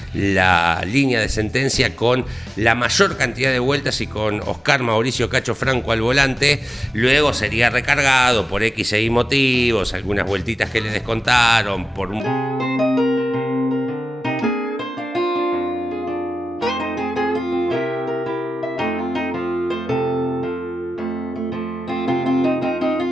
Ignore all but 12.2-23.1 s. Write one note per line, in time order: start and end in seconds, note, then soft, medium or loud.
12.24 13.32 C3 medium
12.24 12.61 G#4 medium
12.60 12.77 C4 soft
12.60 12.79 C5 medium
12.78 13.16 C4 medium
12.78 12.97 D#5 medium
12.97 13.70 A#4 medium
13.17 14.24 C4 soft
13.33 13.88 C3 medium
13.33 14.41 C5 soft
13.71 14.41 A#4 soft
13.88 14.24 D3 medium
14.24 14.42 C3 medium
14.24 14.42 D#4 medium
14.42 16.59 A#3 medium
14.42 14.96 D4 soft
14.42 14.79 G#4 medium
14.79 15.52 C5 medium
14.97 15.34 D4 medium
14.97 15.14 F5 medium
15.15 16.00 F4 loud
15.35 16.06 D4 soft
15.52 16.60 F2 medium
15.91 16.60 G#4 soft
16.07 16.62 D4 medium
16.61 17.70 F2 medium
16.61 16.98 A3 soft
16.61 16.78 D#4 medium
16.61 16.79 C5 medium
16.79 16.98 D#4 medium
16.79 16.97 C5 medium
16.97 17.71 A3 soft
16.97 17.07 C4 medium
16.97 17.15 G#4 medium
17.15 17.70 F3 medium
17.15 17.22 C4 medium
17.15 17.34 G#4 medium
17.35 17.71 F4 medium
17.52 17.70 C4 soft
17.70 18.79 C3 medium
17.70 18.25 E4 medium
17.70 18.25 G4 medium
17.70 18.06 A#4 medium
17.70 18.61 E5 medium
18.07 18.78 A#4 medium
18.26 18.78 E4 medium
18.26 18.78 G4 medium
18.63 18.78 E5 medium
18.78 20.97 F2 medium
18.78 19.71 A3 soft
18.78 19.17 C4 soft
18.78 18.97 D#4 medium
18.98 19.16 F4 medium
19.15 19.70 C4 soft
19.15 19.33 D#4 medium
19.34 20.42 F3 medium
19.34 19.70 F4 medium
19.70 20.98 A3 soft
19.70 19.89 C5 medium
19.89 20.44 C3 medium
19.89 21.53 A4 medium
20.43 21.51 F3 medium
20.98 23.11 F2 medium
20.98 21.35 A3 soft
21.36 21.52 A3 soft
21.52 22.61 F3 medium
21.52 21.88 A3 soft
21.88 23.11 A3 soft
21.88 22.06 C4 medium
21.88 22.07 F4 medium
22.07 22.62 C3 medium
22.07 22.24 C4 medium
22.07 22.25 F4 medium
22.26 22.43 C4 medium
22.26 22.44 F4 medium
22.44 22.53 C4 medium
22.44 22.61 D#4 medium
22.61 23.11 F3 medium
22.61 22.68 C4 medium
22.61 22.80 D#4 loud
22.81 22.93 C4 medium
22.81 22.99 D#4 medium
23.00 23.11 F4 loud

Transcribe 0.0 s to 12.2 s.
la línea de sentencia con la mayor cantidad de vueltas y con Oscar Mauricio Cacho Franco al volante. Luego sería recargado por X y Y motivos, algunas vueltitas que le descontaron, por un